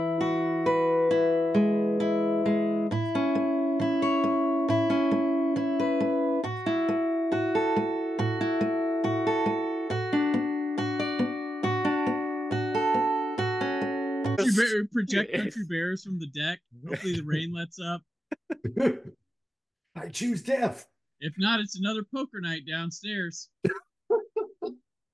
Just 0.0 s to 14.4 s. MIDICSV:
0, 0, Header, 1, 2, 480
1, 0, Start_track
1, 0, Key_signature, 3, "major"
1, 0, Tempo, 895522
1, 1562, Time_signature, 4, 2, 24, 8
1, 2038, Tempo, 870827
1, 7866, End_track
2, 0, Start_track
2, 0, Title_t, "Steel-string acoustic guitar"
2, 0, Program_c, 0, 25
2, 0, Note_on_c, 0, 52, 73
2, 0, Note_on_c, 0, 64, 55
2, 110, Note_on_c, 0, 66, 59
2, 354, Note_on_c, 0, 71, 55
2, 587, Note_off_c, 0, 64, 0
2, 593, Note_on_c, 0, 64, 60
2, 828, Note_on_c, 0, 56, 60
2, 1066, Note_off_c, 0, 64, 0
2, 1072, Note_on_c, 0, 64, 55
2, 1310, Note_off_c, 0, 56, 0
2, 1316, Note_on_c, 0, 56, 55
2, 1531, Note_off_c, 0, 56, 0
2, 1531, Note_off_c, 0, 64, 0
2, 1531, Note_off_c, 0, 66, 0
2, 1532, Note_off_c, 0, 52, 0
2, 1534, Note_off_c, 0, 71, 0
2, 1560, Note_on_c, 0, 45, 63
2, 1565, Note_on_c, 0, 64, 53
2, 1688, Note_on_c, 0, 61, 51
2, 1797, Note_on_c, 0, 57, 56
2, 1989, Note_off_c, 0, 45, 0
2, 2034, Note_on_c, 0, 52, 54
2, 2042, Note_off_c, 0, 64, 0
2, 2044, Note_on_c, 0, 64, 54
2, 2159, Note_on_c, 0, 73, 51
2, 2228, Note_off_c, 0, 57, 0
2, 2277, Note_on_c, 0, 57, 56
2, 2471, Note_off_c, 0, 52, 0
2, 2524, Note_on_c, 0, 45, 69
2, 2529, Note_off_c, 0, 64, 0
2, 2531, Note_on_c, 0, 64, 54
2, 2635, Note_off_c, 0, 61, 0
2, 2642, Note_on_c, 0, 61, 50
2, 2713, Note_off_c, 0, 57, 0
2, 2761, Note_on_c, 0, 57, 57
2, 2957, Note_off_c, 0, 45, 0
2, 3003, Note_off_c, 0, 64, 0
2, 3006, Note_on_c, 0, 52, 56
2, 3010, Note_on_c, 0, 64, 52
2, 3125, Note_off_c, 0, 73, 0
2, 3137, Note_on_c, 0, 71, 55
2, 3196, Note_off_c, 0, 57, 0
2, 3252, Note_on_c, 0, 57, 55
2, 3440, Note_off_c, 0, 52, 0
2, 3458, Note_off_c, 0, 61, 0
2, 3464, Note_off_c, 0, 71, 0
2, 3490, Note_off_c, 0, 57, 0
2, 3490, Note_off_c, 0, 64, 0
2, 3490, Note_on_c, 0, 45, 65
2, 3494, Note_on_c, 0, 66, 57
2, 3615, Note_on_c, 0, 64, 53
2, 3737, Note_on_c, 0, 57, 59
2, 3923, Note_off_c, 0, 45, 0
2, 3975, Note_on_c, 0, 45, 59
2, 3976, Note_off_c, 0, 66, 0
2, 3978, Note_on_c, 0, 66, 55
2, 4103, Note_on_c, 0, 69, 52
2, 4166, Note_off_c, 0, 57, 0
2, 4222, Note_on_c, 0, 57, 59
2, 4404, Note_off_c, 0, 45, 0
2, 4454, Note_on_c, 0, 45, 69
2, 4455, Note_off_c, 0, 66, 0
2, 4457, Note_on_c, 0, 66, 60
2, 4570, Note_off_c, 0, 64, 0
2, 4576, Note_on_c, 0, 64, 54
2, 4646, Note_off_c, 0, 57, 0
2, 4686, Note_on_c, 0, 57, 61
2, 4880, Note_off_c, 0, 45, 0
2, 4924, Note_off_c, 0, 66, 0
2, 4924, Note_on_c, 0, 45, 55
2, 4927, Note_on_c, 0, 66, 55
2, 5043, Note_off_c, 0, 69, 0
2, 5050, Note_on_c, 0, 69, 55
2, 5115, Note_off_c, 0, 57, 0
2, 5156, Note_on_c, 0, 57, 59
2, 5353, Note_off_c, 0, 45, 0
2, 5376, Note_off_c, 0, 64, 0
2, 5397, Note_off_c, 0, 57, 0
2, 5399, Note_on_c, 0, 45, 69
2, 5401, Note_off_c, 0, 66, 0
2, 5403, Note_on_c, 0, 66, 54
2, 5404, Note_off_c, 0, 69, 0
2, 5524, Note_on_c, 0, 62, 55
2, 5640, Note_on_c, 0, 59, 61
2, 5828, Note_off_c, 0, 45, 0
2, 5882, Note_on_c, 0, 45, 62
2, 5883, Note_off_c, 0, 66, 0
2, 5885, Note_on_c, 0, 66, 59
2, 6003, Note_on_c, 0, 74, 56
2, 6068, Note_off_c, 0, 59, 0
2, 6111, Note_on_c, 0, 59, 60
2, 6309, Note_off_c, 0, 45, 0
2, 6353, Note_on_c, 0, 45, 67
2, 6355, Note_off_c, 0, 66, 0
2, 6357, Note_on_c, 0, 66, 60
2, 6465, Note_off_c, 0, 62, 0
2, 6472, Note_on_c, 0, 62, 56
2, 6544, Note_off_c, 0, 59, 0
2, 6592, Note_on_c, 0, 59, 61
2, 6787, Note_off_c, 0, 45, 0
2, 6837, Note_off_c, 0, 66, 0
2, 6837, Note_on_c, 0, 45, 55
2, 6843, Note_on_c, 0, 66, 56
2, 6960, Note_off_c, 0, 74, 0
2, 6967, Note_on_c, 0, 69, 59
2, 7028, Note_off_c, 0, 59, 0
2, 7077, Note_on_c, 0, 59, 56
2, 7271, Note_off_c, 0, 45, 0
2, 7289, Note_off_c, 0, 62, 0
2, 7293, Note_off_c, 0, 66, 0
2, 7316, Note_on_c, 0, 45, 69
2, 7318, Note_off_c, 0, 59, 0
2, 7321, Note_on_c, 0, 66, 59
2, 7443, Note_on_c, 0, 61, 52
2, 7557, Note_on_c, 0, 57, 56
2, 7751, Note_off_c, 0, 45, 0
2, 7793, Note_on_c, 0, 45, 57
2, 7794, Note_off_c, 0, 66, 0
2, 7800, Note_on_c, 0, 66, 58
2, 7866, Note_off_c, 0, 45, 0
2, 7866, Note_off_c, 0, 57, 0
2, 7866, Note_off_c, 0, 61, 0
2, 7866, Note_off_c, 0, 66, 0
2, 7866, Note_off_c, 0, 69, 0
2, 7866, End_track
0, 0, End_of_file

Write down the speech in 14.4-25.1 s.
Country bear, project country bears from the deck. Hopefully the rain lets up. I choose death. If not, it's another poker night downstairs.